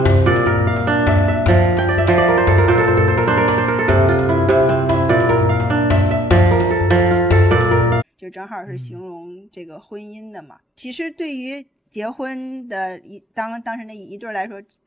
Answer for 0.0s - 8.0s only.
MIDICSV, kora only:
0, 0, Header, 1, 2, 480
1, 0, Start_track
1, 0, Tempo, 403226
1, 1746, Time_signature, 12, 3, 24, 8
1, 9552, End_track
2, 0, Start_track
2, 0, Title_t, "Kora"
2, 0, Program_c, 0, 46
2, 0, Note_on_c, 0, 48, 84
2, 0, Note_on_c, 0, 60, 69
2, 0, Note_on_c, 0, 62, 78
2, 0, Note_on_c, 0, 64, 67
2, 0, Note_on_c, 0, 65, 63
2, 0, Note_on_c, 0, 67, 68
2, 0, Note_on_c, 0, 69, 65
2, 144, Note_off_c, 0, 62, 0
2, 201, Note_off_c, 0, 69, 0
2, 311, Note_on_c, 0, 46, 86
2, 312, Note_on_c, 0, 74, 70
2, 366, Note_off_c, 0, 48, 0
2, 430, Note_off_c, 0, 67, 0
2, 555, Note_on_c, 0, 70, 72
2, 799, Note_on_c, 0, 77, 69
2, 870, Note_off_c, 0, 64, 0
2, 903, Note_off_c, 0, 65, 0
2, 1038, Note_on_c, 0, 62, 83
2, 1284, Note_on_c, 0, 76, 63
2, 1522, Note_off_c, 0, 76, 0
2, 1526, Note_on_c, 0, 76, 67
2, 1598, Note_off_c, 0, 77, 0
2, 1631, Note_off_c, 0, 74, 0
2, 1765, Note_on_c, 0, 53, 81
2, 1806, Note_off_c, 0, 46, 0
2, 1967, Note_off_c, 0, 60, 0
2, 2070, Note_off_c, 0, 70, 0
2, 2124, Note_on_c, 0, 79, 75
2, 2243, Note_on_c, 0, 74, 67
2, 2352, Note_off_c, 0, 76, 0
2, 2357, Note_on_c, 0, 76, 71
2, 2464, Note_off_c, 0, 53, 0
2, 2478, Note_on_c, 0, 53, 85
2, 2479, Note_on_c, 0, 72, 71
2, 2588, Note_off_c, 0, 74, 0
2, 2593, Note_on_c, 0, 74, 73
2, 2718, Note_on_c, 0, 70, 71
2, 2824, Note_off_c, 0, 72, 0
2, 2828, Note_on_c, 0, 72, 71
2, 2952, Note_on_c, 0, 69, 73
2, 3024, Note_off_c, 0, 70, 0
2, 3037, Note_off_c, 0, 62, 0
2, 3072, Note_on_c, 0, 70, 73
2, 3188, Note_off_c, 0, 72, 0
2, 3191, Note_on_c, 0, 46, 87
2, 3193, Note_on_c, 0, 72, 73
2, 3233, Note_off_c, 0, 79, 0
2, 3246, Note_off_c, 0, 53, 0
2, 3262, Note_off_c, 0, 69, 0
2, 3307, Note_on_c, 0, 69, 74
2, 3379, Note_off_c, 0, 70, 0
2, 3418, Note_off_c, 0, 72, 0
2, 3423, Note_on_c, 0, 72, 71
2, 3532, Note_off_c, 0, 69, 0
2, 3537, Note_on_c, 0, 69, 73
2, 3588, Note_off_c, 0, 76, 0
2, 3659, Note_off_c, 0, 72, 0
2, 3664, Note_on_c, 0, 72, 70
2, 3778, Note_on_c, 0, 70, 75
2, 3850, Note_off_c, 0, 69, 0
2, 3895, Note_off_c, 0, 72, 0
2, 3899, Note_on_c, 0, 62, 79
2, 3900, Note_on_c, 0, 72, 72
2, 3912, Note_off_c, 0, 74, 0
2, 4012, Note_off_c, 0, 70, 0
2, 4017, Note_on_c, 0, 70, 81
2, 4140, Note_on_c, 0, 74, 73
2, 4253, Note_off_c, 0, 72, 0
2, 4257, Note_on_c, 0, 72, 71
2, 4377, Note_off_c, 0, 70, 0
2, 4382, Note_on_c, 0, 70, 72
2, 4507, Note_on_c, 0, 69, 66
2, 4619, Note_on_c, 0, 48, 85
2, 4685, Note_off_c, 0, 46, 0
2, 4863, Note_on_c, 0, 65, 68
2, 5104, Note_on_c, 0, 64, 68
2, 5325, Note_off_c, 0, 48, 0
2, 5339, Note_on_c, 0, 48, 83
2, 5459, Note_off_c, 0, 74, 0
2, 5583, Note_on_c, 0, 60, 66
2, 5671, Note_off_c, 0, 72, 0
2, 5816, Note_off_c, 0, 64, 0
2, 5820, Note_on_c, 0, 64, 69
2, 5892, Note_off_c, 0, 65, 0
2, 5897, Note_off_c, 0, 70, 0
2, 5899, Note_off_c, 0, 62, 0
2, 6062, Note_on_c, 0, 46, 85
2, 6064, Note_on_c, 0, 74, 70
2, 6125, Note_off_c, 0, 48, 0
2, 6133, Note_off_c, 0, 69, 0
2, 6297, Note_on_c, 0, 70, 72
2, 6538, Note_on_c, 0, 77, 70
2, 6610, Note_off_c, 0, 64, 0
2, 6786, Note_on_c, 0, 62, 80
2, 7029, Note_on_c, 0, 76, 68
2, 7265, Note_off_c, 0, 76, 0
2, 7270, Note_on_c, 0, 76, 69
2, 7341, Note_off_c, 0, 77, 0
2, 7383, Note_off_c, 0, 74, 0
2, 7510, Note_on_c, 0, 53, 86
2, 7565, Note_off_c, 0, 46, 0
2, 7725, Note_off_c, 0, 60, 0
2, 7745, Note_off_c, 0, 70, 0
2, 7749, Note_on_c, 0, 70, 63
2, 7982, Note_on_c, 0, 69, 62
2, 8205, Note_off_c, 0, 53, 0
2, 8219, Note_on_c, 0, 53, 79
2, 8291, Note_off_c, 0, 76, 0
2, 8460, Note_on_c, 0, 65, 66
2, 8705, Note_off_c, 0, 69, 0
2, 8710, Note_on_c, 0, 69, 66
2, 8782, Note_off_c, 0, 70, 0
2, 8785, Note_off_c, 0, 62, 0
2, 8937, Note_on_c, 0, 46, 82
2, 8943, Note_on_c, 0, 74, 69
2, 9005, Note_off_c, 0, 53, 0
2, 9181, Note_on_c, 0, 70, 71
2, 9252, Note_off_c, 0, 69, 0
2, 9427, Note_on_c, 0, 77, 67
2, 9552, Note_off_c, 0, 46, 0
2, 9552, Note_off_c, 0, 65, 0
2, 9552, Note_off_c, 0, 70, 0
2, 9552, Note_off_c, 0, 74, 0
2, 9552, Note_off_c, 0, 77, 0
2, 9552, End_track
0, 0, End_of_file